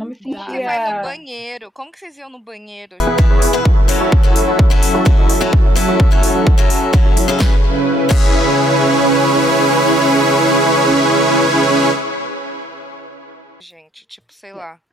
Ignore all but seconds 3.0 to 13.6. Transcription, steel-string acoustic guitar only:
3.00 3.15 E3 medium
3.00 3.16 B3 medium
3.00 3.16 E4 medium
3.00 3.16 G#4 medium
3.00 3.16 B4 loud
3.18 3.51 E3 medium
3.18 3.51 B3 medium
3.18 3.51 E4 medium
3.18 3.51 G#4 medium
3.18 3.51 B4 medium
3.53 3.64 B3 medium
3.53 3.64 E4 medium
3.53 3.64 G#4 medium
3.53 3.64 B4 loud
3.88 4.21 F#3 medium
3.88 4.21 C#4 medium
3.88 4.21 E4 medium
3.88 4.21 F#4 medium
3.88 4.21 A4 medium
4.23 4.68 F#3 medium
4.23 4.68 C#4 medium
4.23 4.68 E4 medium
4.23 4.68 F#4 medium
4.23 4.68 A4 medium
4.70 5.03 F#3 medium
4.70 5.03 C#4 medium
4.70 5.03 E4 medium
4.70 5.03 F#4 medium
4.70 5.03 A4 medium
5.05 5.38 F#3 medium
5.05 5.38 C#4 medium
5.05 5.38 E4 medium
5.05 5.38 F#4 medium
5.05 5.39 A4 medium
5.41 5.52 F#3 medium
5.41 5.52 C#4 medium
5.41 5.52 E4 medium
5.41 5.52 F#4 medium
5.41 5.53 A4 loud
5.76 6.08 F#3 medium
5.76 6.09 C#4 medium
5.76 6.09 E4 medium
5.76 6.09 F#4 medium
5.76 6.09 A4 loud
6.11 6.55 F#3 medium
6.11 6.55 C#4 medium
6.11 6.56 E4 medium
6.11 6.56 F#4 medium
6.11 6.56 A4 medium
6.58 6.90 F#3 medium
6.58 6.91 C#4 medium
6.58 6.91 E4 medium
6.58 6.91 F#4 medium
6.58 6.91 A4 loud
6.93 7.26 F#3 medium
6.93 7.26 C#4 medium
6.93 7.26 E4 medium
6.93 7.26 F#4 medium
6.93 7.26 A4 medium
7.28 7.39 C#3 medium
7.28 7.37 C#4 medium
7.28 7.39 E4 medium
7.28 7.39 F#4 medium
7.28 7.39 A4 loud
7.39 7.52 C#4 medium
7.39 7.53 E4 medium
7.39 7.54 G#4 medium
7.39 7.54 B4 medium
8.09 11.89 C#4 medium
8.09 11.90 E4 medium
8.09 11.91 G#4 medium
8.09 11.92 B4 medium

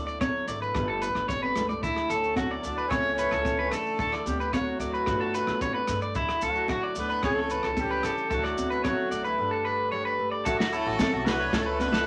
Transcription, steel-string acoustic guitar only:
0.00 0.72 D3 medium
0.00 0.49 A3 medium
0.00 0.72 E4 medium
0.00 0.76 F#4 medium
0.21 0.72 F#3 medium
0.49 0.76 A3 medium
0.75 1.80 G2 medium
0.75 1.29 G3 soft
0.75 1.57 A3 medium
0.75 1.81 D4 medium
0.75 1.03 A4 medium
1.03 2.11 A4 medium
1.30 1.80 G3 medium
1.58 2.65 A3 soft
1.84 2.88 D3 medium
1.84 2.89 E4 medium
2.11 2.92 F#4 medium
2.37 2.88 F#3 medium
2.65 2.93 A3 soft
2.92 3.46 C#3 medium
2.92 3.44 E3 soft
2.92 3.73 A3 medium
2.92 4.00 C#4 soft
2.92 3.18 A4 medium
3.19 4.28 A4 medium
3.45 4.53 E3 medium
3.73 4.82 A3 medium
4.00 5.04 D3 medium
4.00 5.05 E4 medium
4.28 5.08 F#4 medium
4.54 5.04 F#3 medium
4.82 5.09 A3 medium
5.08 6.12 G2 medium
5.08 5.61 G3 medium
5.08 5.90 A3 medium
5.08 5.36 D4 medium
5.37 6.13 D4 medium
5.62 6.12 G3 medium
5.90 6.18 A3 medium
6.17 7.21 D3 medium
6.17 6.68 F#3 medium
6.17 6.43 E4 soft
6.17 7.25 F#4 medium
6.17 muted steel-string acoustic guitar stroke medium
6.45 7.21 E4 soft
6.69 7.20 F#3 medium
6.97 7.24 A3 medium
7.23 7.77 C#3 medium
7.23 7.76 E3 medium
7.23 8.04 A3 medium
7.23 7.50 C#4 medium
7.51 8.31 C#4 medium
7.77 8.83 E3 medium
8.04 9.11 A3 medium
8.31 9.35 D3 medium
8.31 8.56 E4 medium
8.57 9.35 E4 medium
8.83 9.34 F#3 medium
9.12 9.39 A3 medium
9.38 10.43 G2 medium
9.38 9.90 G3 soft
9.38 10.18 A3 medium
9.38 10.44 D4 medium
9.38 9.65 A4 medium
9.66 10.43 A4 medium
9.92 10.42 G3 medium
10.19 10.46 A3 medium
10.47 11.50 D3 medium
10.47 11.53 A3 medium
10.73 11.50 E4 medium
10.99 11.50 F#3 medium
11.28 11.54 F#4 medium
11.53 12.06 C#3 medium
11.53 12.07 A3 medium
11.81 12.07 C#4 medium

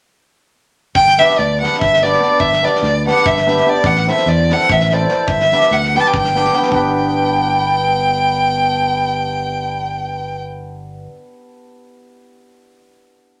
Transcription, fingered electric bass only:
0.95 1.21 G1 medium
1.39 1.65 D2 medium
1.82 2.17 G1 medium
2.40 2.66 G1 medium
2.83 3.09 D2 medium
3.25 3.60 G1 medium
3.84 4.10 A1 medium
4.26 4.52 E2 medium
4.70 5.05 A1 medium
5.28 5.54 G1 medium
5.71 5.97 D2 medium
6.14 6.49 G1 medium
6.72 11.06 G1 medium

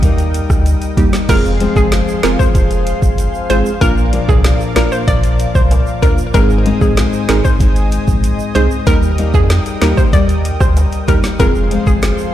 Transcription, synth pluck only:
1.29 1.41 A#4 loud
1.77 1.88 G#4 medium
2.24 2.35 A#4 medium
2.39 2.51 C5 medium
3.50 3.62 C5 medium
3.81 3.93 A#4 loud
4.29 4.41 G#4 medium
4.76 4.88 A#4 medium
4.92 5.04 C5 medium
5.08 5.20 D5 medium
5.55 5.67 C5 medium
6.02 6.14 A#4 medium
6.34 6.46 A#4 loud
6.81 6.93 G#4 medium
7.29 7.41 A#4 medium
7.45 7.56 C5 medium
8.55 8.67 C5 medium
8.87 8.99 A#4 loud
9.34 9.46 G#4 medium
9.82 9.94 A#4 medium
9.97 10.09 C5 medium
10.13 10.25 D5 medium
10.60 10.72 C5 medium
11.08 11.20 A#4 medium
11.40 11.51 A#4 loud
11.87 11.99 G#4 medium

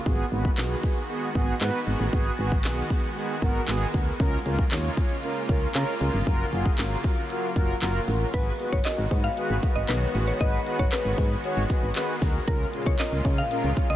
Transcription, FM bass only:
0.06 0.24 G#1 loud
0.32 0.49 G#1 loud
0.58 0.75 B1 medium
1.35 1.53 G#1 loud
1.61 1.70 G#2 loud
1.87 1.96 G#1 medium
2.00 2.09 A1 medium
2.13 2.30 G#1 loud
2.39 2.66 G#1 loud
2.65 2.82 B1 loud
3.42 3.60 G#1 medium
3.68 3.86 G#1 medium
3.94 4.12 D2 medium
4.20 4.37 C#2 loud
4.46 4.63 C#2 loud
4.72 4.89 D#2 loud
5.49 5.67 C#2 medium
5.75 5.84 C#3 loud
6.01 6.10 C#2 medium
6.14 6.23 G1 medium
6.27 6.44 F#1 loud
6.53 6.70 F#1 loud
6.79 6.96 G#1 medium
7.56 7.73 F#1 loud
7.82 7.99 F#1 loud
8.08 8.25 A1 loud
8.34 8.51 G#1 loud
8.73 8.81 G#1 medium
8.98 9.07 G#1 loud
9.11 9.29 G#2 loud
9.50 9.59 G#1 medium
9.76 9.85 G#1 medium
9.89 10.06 B1 loud
10.15 10.32 A1 medium
10.41 10.58 G#1 loud
10.79 10.88 G#1 medium
11.05 11.14 G#1 medium
11.18 11.35 G#2 loud
11.57 11.66 G#1 medium
11.83 11.92 G#1 medium
12.22 12.39 D2 medium
12.48 12.65 C#2 loud
12.86 12.95 C#2 loud
13.12 13.21 C#2 medium
13.25 13.42 C#3 loud
13.64 13.73 C#2 medium
13.90 13.96 C#2 medium

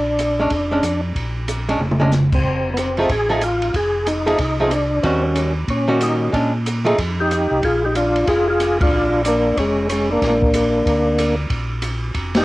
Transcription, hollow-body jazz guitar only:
0.40 0.50 G#3 soft
0.40 0.50 C#4 medium
0.40 0.51 D4 medium
0.71 0.82 G#3 soft
0.71 0.82 C#4 medium
0.71 0.83 D4 soft
1.69 1.79 G#3 medium
1.69 1.80 C#4 medium
1.69 1.80 D4 medium
2.00 2.11 G#3 medium
2.00 2.11 C#4 medium
2.00 2.12 D4 medium
2.98 3.08 F3 soft
2.98 3.09 A3 medium
2.98 3.09 D#4 medium
2.98 3.09 G#4 medium
3.29 3.40 F3 medium
3.29 3.41 A3 medium
3.29 3.41 D#4 medium
3.29 3.41 G#4 medium
4.26 4.37 F3 medium
4.26 4.37 A3 medium
4.26 4.38 D#4 medium
4.26 4.38 G#4 medium
4.60 4.70 F3 soft
4.60 4.70 A3 soft
4.60 4.71 D#4 medium
4.60 4.71 G#4 soft
5.03 5.52 D#3 medium
5.03 5.52 G3 medium
5.03 5.53 C#4 medium
5.03 5.53 F#4 medium
5.88 6.30 D#3 medium
5.88 6.31 G3 medium
5.88 6.31 C#4 medium
5.88 6.31 F#4 medium
6.32 6.51 G#3 soft
6.32 6.52 C#4 soft
6.32 6.52 D4 medium
6.85 6.96 F3 medium
6.85 6.96 A3 medium
6.85 6.97 D#4 medium
6.85 6.97 G#4 medium

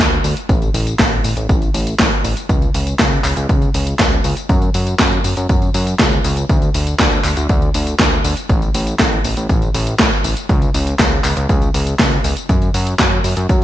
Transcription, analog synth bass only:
0.00 0.20 D2 medium
0.24 0.34 D2 medium
0.49 0.70 A1 loud
0.74 0.95 A1 loud
0.99 1.20 A1 medium
1.24 1.35 A1 medium
1.37 1.47 A1 medium
1.49 1.70 A1 medium
1.74 1.95 A1 medium
1.99 2.10 A1 medium
2.24 2.35 A1 medium
2.49 2.70 C#2 medium
2.74 2.95 C#2 medium
2.99 3.20 C#2 medium
3.24 3.35 C#2 medium
3.37 3.47 C#2 loud
3.49 3.70 C#2 loud
3.74 3.95 C#2 medium
3.99 4.20 C#2 medium
4.25 4.35 C#2 loud
4.49 4.70 F#2 loud
4.74 4.95 F#2 medium
4.99 5.20 F#2 medium
5.24 5.35 F#2 medium
5.37 5.47 F#2 medium
5.49 5.70 F#2 medium
5.74 5.95 F#2 medium
6.00 6.20 C#2 loud
6.24 6.45 C#2 loud
6.49 6.70 D2 medium
6.75 6.95 D2 medium
6.99 7.20 D2 medium
7.24 7.35 D2 medium
7.37 7.47 D2 loud
7.50 7.70 D2 loud
7.75 7.95 D2 medium
7.99 8.20 D2 medium
8.24 8.35 D2 medium
8.49 8.70 A1 medium
8.74 8.95 A1 loud
8.99 9.20 A1 medium
9.24 9.35 A1 medium
9.37 9.47 A1 medium
9.49 9.70 A1 medium
9.74 9.95 A1 medium
9.99 10.10 A1 medium
10.24 10.35 A1 medium
10.49 10.70 C#2 loud
10.74 10.95 C#2 medium
10.99 11.20 C#2 medium
11.24 11.35 C#2 medium
11.37 11.47 C#2 loud
11.49 11.70 C#2 loud
11.74 11.95 C#2 medium
11.99 12.20 C#2 medium
12.24 12.34 C#2 medium
12.49 12.70 F#2 loud
12.74 12.95 F#2 loud
12.99 13.20 F#2 medium
13.24 13.34 F#2 medium
13.37 13.47 F#2 medium
13.49 13.63 F#2 medium

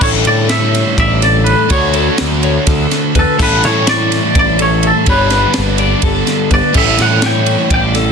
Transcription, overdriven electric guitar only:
0.00 1.69 A2 loud
0.00 1.69 E3 loud
0.00 1.69 G3 loud
0.00 1.70 C#4 loud
0.00 1.70 G4 loud
1.69 3.37 D3 loud
1.69 3.37 A3 medium
1.69 3.40 D4 loud
1.69 3.38 F#4 loud
3.39 5.06 A2 loud
3.39 5.07 E3 loud
3.39 5.07 G3 loud
3.39 5.07 C#4 loud
3.39 5.08 E4 loud
5.07 6.73 G2 medium
5.07 6.73 D3 medium
5.07 6.73 G3 loud
5.07 6.74 B3 loud
5.07 6.75 D4 loud
6.73 8.11 A2 medium
6.73 8.11 E3 loud
6.73 8.11 G3 loud
6.73 8.11 C#4 loud
6.73 8.11 E4 loud

